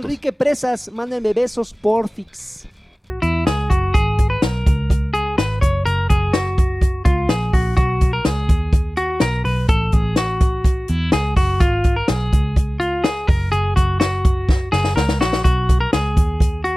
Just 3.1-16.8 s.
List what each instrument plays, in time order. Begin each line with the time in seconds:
3.22 picked electric bass E2, clean electric guitar E4, closed hi-hat
3.47 picked electric bass C#2, clean electric guitar G#4, snare, closed hi-hat
3.70 picked electric bass F#1, clean electric guitar F#4, kick, closed hi-hat
3.94 picked electric bass G#1, clean electric guitar G#4, kick, closed hi-hat
4.18 kick, closed hi-hat
4.30 clean electric guitar B4
4.42 picked electric bass B1, clean electric guitar A#4, snare, closed hi-hat
4.66 picked electric bass C#2, kick, closed hi-hat
4.90 kick, closed hi-hat
5.14 clean electric guitar G#4, closed hi-hat
5.38 picked electric bass G#1, clean electric guitar B4, snare, closed hi-hat
5.61 picked electric bass F#1, clean electric guitar C#5, kick, closed hi-hat
5.85 picked electric bass F#1, clean electric guitar A#4, closed hi-hat
6.10 picked electric bass F#1, clean electric guitar G#4, kick, closed hi-hat
6.33 clean electric guitar F#4, snare, closed hi-hat
6.58 kick, closed hi-hat
6.81 kick, closed hi-hat
7.05 picked electric bass C#2, clean electric guitar F4, kick, closed hi-hat
7.29 picked electric bass A#1, clean electric guitar G#4, snare, closed hi-hat
7.53 picked electric bass A#1, clean electric guitar F#4, kick, open hi-hat
7.77 picked electric bass B1, clean electric guitar F#4, kick, closed hi-hat
8.01 kick, closed hi-hat
8.13 clean electric guitar A#4
8.25 picked electric bass C#2, clean electric guitar G#4, snare, closed hi-hat
8.49 picked electric bass D#2, kick, closed hi-hat
8.73 kick, closed hi-hat
8.96 clean electric guitar F#4, closed hi-hat
9.20 picked electric bass B1, clean electric guitar A#4, snare, closed hi-hat
9.45 picked electric bass B1, clean electric guitar B4, open hi-hat
9.69 picked electric bass A1, clean electric guitar A4, kick, closed hi-hat
9.92 picked electric bass A1, clean electric guitar G#4, kick, closed hi-hat
10.16 clean electric guitar F#4, snare, closed hi-hat
10.40 kick, closed hi-hat
10.64 kick, closed hi-hat
10.88 picked electric bass E2, clean electric guitar E4, closed hi-hat
11.12 picked electric bass C#2, clean electric guitar G#4, snare, closed hi-hat
11.36 picked electric bass F#1, clean electric guitar F#4, kick, open hi-hat
11.60 picked electric bass G#1, clean electric guitar F4, kick, closed hi-hat
11.84 kick, closed hi-hat
11.96 clean electric guitar A#4
12.08 picked electric bass B1, clean electric guitar G#4, snare, closed hi-hat
12.33 picked electric bass C#2, kick, closed hi-hat
12.56 kick, closed hi-hat
12.80 clean electric guitar F4, closed hi-hat
13.04 clean electric guitar G#4, snare, closed hi-hat
13.27 picked electric bass F#1, clean electric guitar A#4, kick, open hi-hat
13.52 picked electric bass F#1, clean electric guitar G#4, closed hi-hat
13.76 picked electric bass F#1, clean electric guitar F#4, kick, closed hi-hat
14.00 clean electric guitar F#4, snare, closed hi-hat
14.25 kick, closed hi-hat
14.49 kick, snare
14.72 picked electric bass F#1, clean electric guitar G#4, snare
14.84 snare
14.96 picked electric bass C#2, clean electric guitar A#4, snare
15.09 snare
15.21 picked electric bass A#1, clean electric guitar F#4, snare
15.33 snare
15.44 picked electric bass B1, clean electric guitar F#4, kick, closed hi-hat
15.69 kick, closed hi-hat
15.81 clean electric guitar A#4
15.93 picked electric bass C#2, clean electric guitar G#4, snare, closed hi-hat
16.17 picked electric bass D#2, kick, closed hi-hat
16.40 kick, closed hi-hat
16.64 clean electric guitar F#4, closed hi-hat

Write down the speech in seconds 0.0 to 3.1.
Enrique Presas, mándenme besos, porfix.